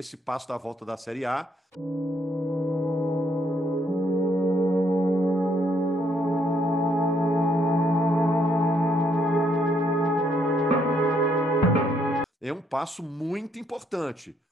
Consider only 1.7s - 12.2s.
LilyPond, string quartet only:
\new Staff \with { instrumentName = "String quartet" } { \time 4/4 \key b \major \tempo 4 = 114 << { <dis b'>1 | <fis ais'>1 | <e a>1~ | <e a>1 |
<dis b'>1 | } \\ { cis'1~ | cis'1~ | cis'1~ | cis'1 |
cis'1 | } >> }